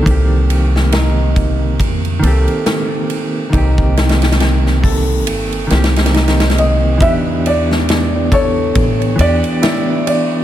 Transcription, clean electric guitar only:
0.03 D#3 A#3
0.08 C4 G4
2.19 D#3 A#3
2.25 C4 G4
3.50 D#3 A#3
3.55 C4 G4
5.67 D#3 A#3
5.72 C4 G4
6.98 E3 B3
7.03 D4 G4
9.16 E3 B3
9.21 D4 G4

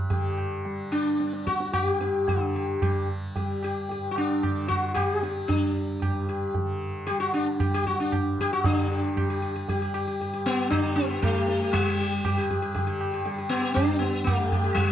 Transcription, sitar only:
0.10 G4
0.92 D4
1.47 F#4
1.73 F#4
1.84 G4
2.01 G4
2.29 D4
2.56 G4
2.82 G4
3.36 G4
3.64 G4
3.91 G4
4.11 F#4
4.18 D4
4.68 F#4
4.94 G4
5.23 G4
5.48 D4
6.02 G4
6.29 G4
7.07 G4
7.20 F#4
7.34 D4
7.61 G4
7.74 G4
7.87 F#4
8.00 D4
8.41 G4
8.53 F#4
8.65 D4 G4
8.79 G4
8.92 G4
9.04 G4
9.30 G4
9.42 G4
9.56 G4
9.69 G4
9.82 G4
9.94 G4
10.07 G4
10.21 G4
10.33 G4
10.46 B3
10.70 D4
10.85 G4
10.96 B3
11.11 G4
11.22 A3
11.38 G4
11.62 G4
11.73 G3
11.88 G4
12.01 G4
12.25 G4
12.37 G4
12.50 G4
12.62 G4
12.75 G4
12.87 G4
13.13 G4
13.25 G4
13.38 G4
13.49 B3
13.62 G4
13.74 D4
13.87 G4
13.99 B3
14.24 A3
14.40 G4
14.52 G4
14.64 G4
14.74 G3

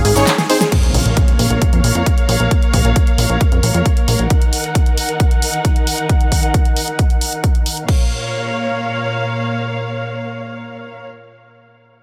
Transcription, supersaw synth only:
0.05 G#4
0.16 C#4 D#4 G#4 C#5
0.27 G#4
0.39 G#4
0.50 C4 D#4 G#4 C5
0.61 G#4

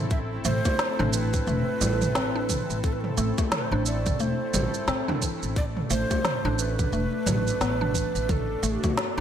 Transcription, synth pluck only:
0.45 A3
0.66 A3
0.99 D4
1.47 A3
1.81 G3
2.15 C4
2.36 D4
2.50 E3
3.17 A3
3.38 A3
3.72 D4
4.20 A3
4.54 G3
4.88 C4
5.08 D4
5.22 E3
5.90 A3
6.11 A3
6.45 D4
6.93 A3
7.27 F#3
7.61 B3
7.81 D4
7.95 E3
8.63 A3
8.84 A3

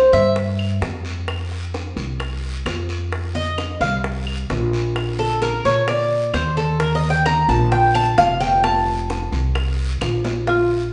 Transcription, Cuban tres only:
0.13 E5
3.35 D#5
3.81 F5
5.19 A4
5.42 A#4
5.65 C#5
5.88 D5
6.34 C5
6.57 A4
6.80 A#4
6.95 D#5
7.10 G5
7.26 A#5
7.49 A5
7.72 G5
7.95 A5
8.18 F5
8.40 G5
8.64 A5
10.47 F4

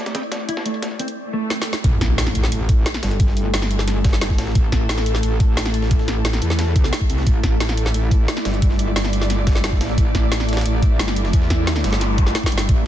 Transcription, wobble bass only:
1.84 A1
2.01 A1
2.52 A1
3.03 G1
4.38 A1
4.55 A1
4.72 A1
5.23 A1
5.57 A1
6.42 E2
7.10 C2
7.27 A1
7.43 A1
7.94 A1
8.45 G1
9.81 A1
9.98 A1
10.15 A1
10.66 A1
10.99 G1
11.33 E2
11.84 G1
12.52 G1
12.69 A1

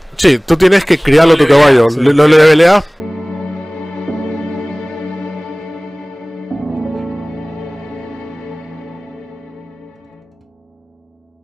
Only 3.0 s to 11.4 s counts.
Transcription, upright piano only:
Already playing: F#2 F#3 A3 A4
4.08 F#2 F#3 A3
6.51 A1
6.59 E2
6.68 E3
6.77 A3
6.85 C#4
6.94 A4

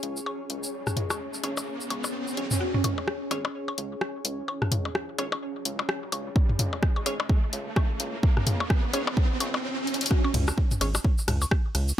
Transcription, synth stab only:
1.44 C#4 G#4 C#5
2.37 C#4 G#4 C#5
3.31 C#4 G#4 C#5
5.18 C#4 G#4 C#5
7.06 C#4 G#4 C#5
8.94 C#4 G#4 C#5
10.81 C#4 G#4 C#5

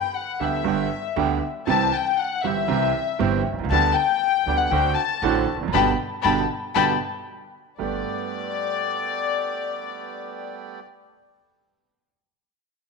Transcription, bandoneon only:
0.40 B3 D4 G4
0.66 B3 D4 G4
1.17 B3 D4 G4
1.68 C4 E4 G4
2.45 C4 E4 G4
2.70 C4 E4 G4
3.20 C4 E4 G4
3.71 B3 D4 G4
4.47 B3 D4 G4
4.72 C4 D4 F#4
5.23 C4 D4 F#4
5.74 B3 D4 G4
6.26 B3 D4 G4
6.76 B3 D4 G4
7.80 A3 B3 G4

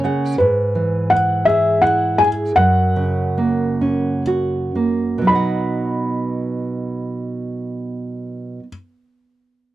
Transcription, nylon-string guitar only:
Already playing: A#3 C#4
0.04 C#3 F#5
0.40 G#2
0.75 E3
1.11 E4
1.46 G#4
1.82 E4
2.18 G#4
2.56 F#2
2.96 C#3
3.38 A#3
3.81 C#4
4.27 F#4
4.75 A#3
5.18 B2 F#3
5.25 B3 D#4
5.32 C#5 F#5

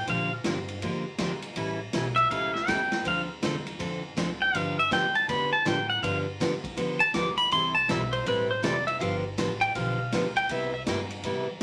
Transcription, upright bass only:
0.07 A#2
0.44 G2
0.82 F2
1.19 D2
1.56 A1
1.93 B1
2.30 C#2
2.68 E2
3.05 D2
3.42 E2
3.80 F2
4.17 D2
4.54 G2
4.91 E2
5.28 F2
5.65 A2
6.03 G2
6.40 F2
6.77 E2
7.14 D2
7.51 C2
7.88 B1
8.26 A1
8.64 F1
9.01 G1
9.38 A1
9.75 B1
10.12 D2
10.49 C2
10.86 G2
11.23 E2

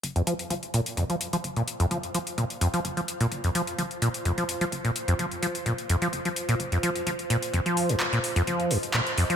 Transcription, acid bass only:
0.16 F2
0.27 F3
0.50 F3
0.74 A#2
0.97 F2
1.10 F3
1.33 F3
1.57 A#2
1.80 F2
1.91 F3
2.14 F3
2.38 A#2
2.61 F2
2.74 F3
2.97 F3
3.21 A#2
3.44 F2
3.55 F3
3.78 F3
4.02 A#2
4.25 F2
4.38 F3
4.61 F3
4.85 A#2
5.08 F2
5.19 F3
5.43 F3
5.66 A#2
5.89 F2
6.02 F3
6.25 F3
6.49 A#2
6.72 F2
6.83 F3
7.07 F3
7.30 A#2
7.53 F2
7.66 F3
7.89 F2
8.13 A#2
8.36 F2
8.47 F3
8.71 F2
8.94 A#2
9.18 F2
9.30 F3

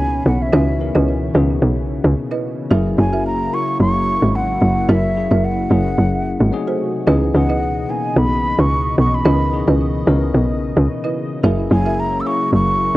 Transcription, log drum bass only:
Already playing: C#2
0.26 B1
0.53 C#2
0.95 C#2
1.35 C#2
1.62 B1
2.04 C#2
2.71 F#1
2.98 F#1
3.80 F#1
4.22 G#1
4.62 F#1
4.89 F#1
5.31 F#1
5.71 F#1
5.98 F#1
6.40 G#1
7.07 C#2
7.34 C#2
8.16 B1
8.58 C#2
8.98 B1
9.25 C#2
9.68 C#2
10.07 C#2
10.34 B1
10.77 C#2
11.44 F#1
11.71 F#1
12.53 F#1

